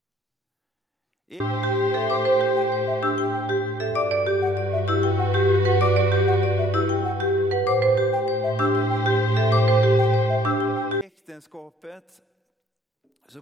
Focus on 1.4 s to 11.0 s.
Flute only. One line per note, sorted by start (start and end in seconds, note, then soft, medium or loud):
1.48 1.54 G5 medium
2.10 2.16 D6 medium
2.57 2.63 G5 medium
2.87 2.93 E5 medium
3.03 3.09 E6 medium
3.34 3.40 G5 medium
3.95 4.01 D6 medium
4.42 4.48 F#5 medium
4.73 4.79 E5 medium
4.88 4.94 E6 medium
5.19 5.25 F#5 medium
5.81 5.87 D6 medium
6.28 6.34 F#5 medium
6.59 6.65 E5 medium
6.74 6.80 E6 medium
7.05 7.11 F#5 medium
7.67 7.73 D6 medium
8.13 8.19 G5 medium
8.44 8.50 E5 medium
8.59 8.65 E6 medium
8.90 8.96 G5 medium
9.52 9.58 D6 medium
9.99 10.05 G5 medium
10.30 10.36 E5 medium
10.45 10.51 E6 medium
10.76 10.82 G5 medium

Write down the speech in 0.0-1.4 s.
I